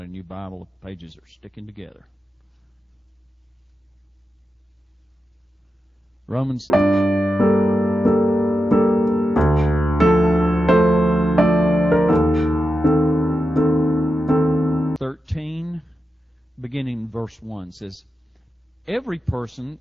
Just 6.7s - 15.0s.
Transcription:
X:1
M:4/4
L:1/16
Q:1/4=88
K:Gm
V:1 name="Grand piano"
d12- d2 z2 | z4 A4 c4 d3 B | A12 z4 |]
V:2 name="Grand piano"
G,,4 [G,B,A]4 [G,B,A]4 [G,B,A]4 | D,,4 [F,A,]4 [F,A,A]4 [F,A,A]4 | E,,4 [E,CA]4 [E,CA]4 [E,CA]4 |]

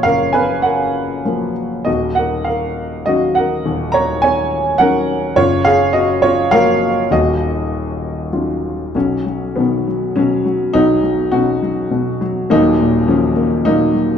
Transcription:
X:1
M:3/4
L:1/8
Q:1/4=102
K:Ebm
V:1 name="Grand piano"
[Bf] [ca] [Bg]3 z | [Ge] [Bg] [Bf]2 [Ge] [Bg]- | [Bg] [db] [da]2 [Bg]2 | [Fd] [Af] [Ge] [Fd] [Bf]2 |
[Ge]4 z2 | [^F,^C]2 [^D,F,=B,]2 [F,C]2 | [^F,^D]2 [^CD^F]3 z | [G,B,E]2 [F,G,D]2 [G,B,E]2 |]
V:2 name="Grand piano" clef=bass
[G,,,G,,B,,F,G,]4 [F,G,B,]2 | [E,,,E,,]4 [E,G,D]2 | [E,,,E,,]4 [E,G,D]2 | [G,,,G,,]4 [F,G,B,]2 |
[E,,,E,,]4 [G,DEF]2 | [=B,,,=B,,] ^F, B,, F, B,, F, | [=B,,,=B,,] ^F, B,, F, B,, F, | [E,,,E,,] B,, E, B, B,, G, |]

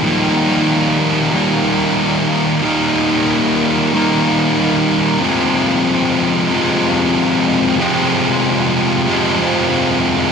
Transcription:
X:1
M:4/4
L:1/8
Q:1/4=93
K:Fm
V:1 name="Distorted electric guitar" clef=bass
[E,G,B,E]4 [E,G,B,E]4 | [E,G,B,E]4 [E,G,B,E]4 | [F,,C,F,A,C]4 [F,,C,F,A,C]4 | [F,,C,F,A,C]4 [F,,C,F,A,C]4 |]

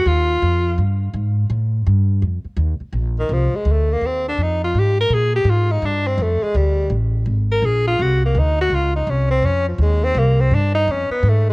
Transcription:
X:1
M:4/4
L:1/8
Q:"Swing" 1/4=166
K:Eblyd
V:1 name="Tenor saxophone"
F4 z4 | z8 | [K:Bb] z E, F, _A, =A, B, C D | E F G B _A G F E |
D C A, _A, G,2 z2 | z B _A F _G B, E G | F E _D C D F, _A, C | B, C D E _D _C A, _A, |]
V:2 name="Upright bass" clef=bass
E,,2 F,,2 G,,2 _A,,2 | A,,2 G,,2 F,, z E,, z | [K:Bb] B,,,2 C,, z D,,2 E,,2 | F,,2 _A,,2 B,,2 A,,2 |
G,,2 F,, z D,,2 A,,,2 | _A,,,2 B,,,2 C,,2 D,,2 | _D,,2 C,,2 F,,2 E,,2 | C,,2 G,,2 F,, z _A,,2 |]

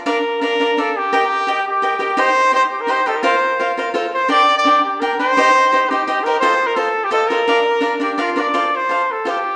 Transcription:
X:1
M:3/4
L:1/16
Q:1/4=170
K:Bb
V:1 name="Cavaquinho"
[DBdf]2 z2 [DBdf]2 [DBdf]2 [DBdf]2 z2 | [GBeg]2 z2 [GBeg]2 z2 [GBeg]2 [GBeg]2 | [EGce]2 z2 [EGce]2 z2 [EGce]2 [EGce]2 | [FBcf]2 z2 [FBcf]2 [FBcf]2 [FAcf]2 z2 |
[DBdg]2 z2 [DBdg]2 z2 [DBdg]2 [DBdg]2 | [EGce]2 z2 [EGce]2 [EGce]2 [EGce]2 [EGce]2 | [FAce]2 z2 [FAce]2 z2 [FAce]2 [FAce]2 | [DBdf]2 z2 [DBdf]2 [DBdf]2 [DBdf]2 [DBdf]2 |
[FAcf]2 z2 [FAcf]2 z2 [FAcf]2 z2 |]
V:2 name="Trumpet"
B4 B4 A2 G2- | G6 G6 | c4 c2 G B c2 A B | c6 z4 c2 |
d3 d3 G2 B2 c2- | c6 G4 B2 | c3 B A3 G A2 B2- | B6 G2 F2 d2- |
d2 c4 A2 G4 |]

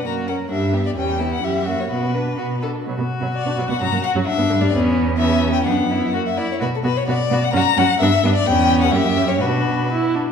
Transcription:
X:1
M:2/4
L:1/16
Q:1/4=129
K:Bm
V:1 name="Violin"
^a2 f2 e3 d | g3 f e3 c | B6 z2 | z4 d3 f |
^a2 f2 e3 d | z4 e3 g | f4 z e d c | B A B c d3 f |
^a2 f2 e3 d | g3 f e3 c | B6 z2 |]
V:2 name="Violin"
F2 ^A2 D2 G2 | C2 E2 G2 F2 | F2 B2 F2 A2 | F8- |
F4 D4 | C4 C4 | D2 E2 F2 E2 | F2 F2 F2 F2 |
F2 F2 D2 D2 | C4 G4 | F6 z2 |]
V:3 name="Viola"
^A,2 C2 G,2 B,2 | G,2 B,2 G,2 ^A,2 | B,2 D2 B,2 D2 | F, B, z F, z D F, B, |
F, ^A, z F, z B, D, G, | B,4 B,4 | B,4 ^A,2 z2 | B,2 B,2 B,2 B,2 |
C2 C2 B,2 B,2 | B,4 ^A,2 C2 | D4 E2 D2 |]
V:4 name="Cello" clef=bass
F,,4 G,,4 | E,,4 F,,4 | B,,4 B,,4 | B,, B,, z B,, z B,, B,, B,, |
F,, F,, z F,, z G,, G,, G,, | E,,8 | F,,6 z2 | B,,2 B,,2 B,,2 B,,2 |
F,,2 F,,2 G,,2 G,,2 | E,,4 F,,4 | B,,6 z2 |]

